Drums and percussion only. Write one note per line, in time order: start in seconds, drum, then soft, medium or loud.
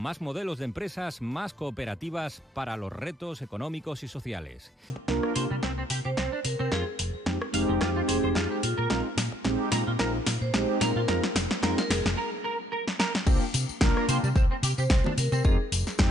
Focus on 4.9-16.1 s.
4.96 kick medium
5.08 kick loud
5.08 snare soft
5.23 cross-stick medium
5.36 open hi-hat loud
5.63 kick loud
5.63 snare soft
5.90 open hi-hat medium
6.17 kick loud
6.17 snare medium
6.45 open hi-hat loud
6.72 kick loud
6.72 snare medium
6.99 open hi-hat loud
7.26 kick loud
7.26 snare medium
7.42 cross-stick medium
7.54 open hi-hat loud
7.81 kick loud
7.81 cross-stick medium
7.81 snare medium
8.09 open hi-hat loud
8.35 kick loud
8.35 snare medium
8.63 open hi-hat loud
8.90 kick loud
8.90 snare medium
9.18 snare medium
9.18 open hi-hat loud
9.32 kick medium
9.45 kick loud
9.45 snare medium
9.72 snare medium
9.72 open hi-hat loud
9.99 kick loud
9.99 snare medium
10.27 snare medium
10.27 open hi-hat loud
10.54 kick loud
10.54 snare medium
10.81 snare medium
10.81 open hi-hat loud
11.08 kick loud
11.08 snare medium
11.23 snare medium
11.36 snare medium
11.36 open hi-hat loud
11.51 snare medium
11.63 kick loud
11.63 snare medium
11.78 snare medium
11.91 snare loud
11.91 open hi-hat loud
12.06 snare medium
12.88 snare medium
13.00 snare medium
13.15 snare medium
13.27 kick loud
13.27 crash loud
13.27 tambourine soft
13.54 open hi-hat loud
13.54 tambourine medium
13.69 tambourine medium
13.81 kick loud
13.81 snare loud
13.81 tambourine soft
13.97 cross-stick medium
14.09 open hi-hat loud
14.09 tambourine medium
14.24 tambourine soft
14.36 kick loud
14.36 tambourine soft
14.63 open hi-hat loud
14.63 tambourine medium
14.78 tambourine soft
14.90 kick loud
14.90 snare loud
14.90 tambourine soft
15.04 high conga medium
15.04 low conga medium
15.17 open hi-hat loud
15.17 tambourine loud
15.32 tambourine medium
15.44 kick loud
15.44 tambourine soft
15.72 open hi-hat loud
15.72 tambourine medium
15.87 snare soft
15.87 tambourine medium
15.98 kick loud
15.98 snare loud
15.98 tambourine soft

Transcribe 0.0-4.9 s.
más modelos de empresas, más cooperativas para los retos económicos y sociales.